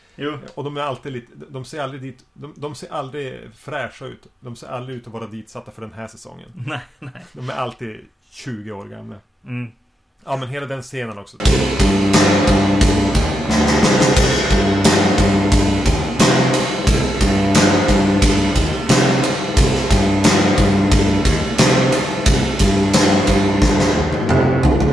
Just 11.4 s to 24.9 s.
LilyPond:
<<
  \new Staff \with { instrumentName = "Fingered electric bass" } { \clef bass \time 4/4 \key c \minor \tempo 4 = 89 c,16 r16 g,4 g,4 ees,16 r16 d,8 c,8 | c,16 r16 g,4 g,4 ees,16 r16 c8 r8 | c,16 r16 g,4 g,4 ees,16 r16 c8 r8 | c,16 r16 g,4 g,4 ees,16 r16 c8 r8 |
c,16 r16 g,4 g,4 ees,16 r16 c8 r8 | }
  \new DrumStaff \with { instrumentName = "Drums" } \drummode { \time 4/4 <bd cymr>8 <bd cymr>8 <cymr sn>8 <bd cymr>8 <bd cymr>8 <bd cymr>8 sn16 sn16 sn16 sn16 | <cymc bd cymr>16 sn16 <bd cymr>8 <cymr sn>8 <bd cymr>8 <bd cymr>8 <bd cymr>8 <cymr sn>8 cymr8 | <bd cymr>8 <bd cymr>8 <cymr sn>8 <bd cymr>8 <bd cymr>8 <bd cymr>8 <cymr sn>8 cymr8 | <bd cymr>16 sn16 <bd cymr>8 <cymr sn>8 <bd cymr>8 <bd cymr>8 <bd cymr>8 <cymr sn>8 cymr8 |
<bd cymr>8 <bd cymr>8 <cymr sn>8 <bd cymr>8 <bd sn>16 sn8 tommh16 toml8 tomfh16 tomfh16 | }
>>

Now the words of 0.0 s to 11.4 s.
Jo. Och de är alltid lite... De ser aldrig dit... De, de ser aldrig fräscha ut. De ser aldrig ut att vara ditsatta för den här säsongen. Nej, nej. De är alltid 20 år gamla. Mm. Ja, men hela den scenen också.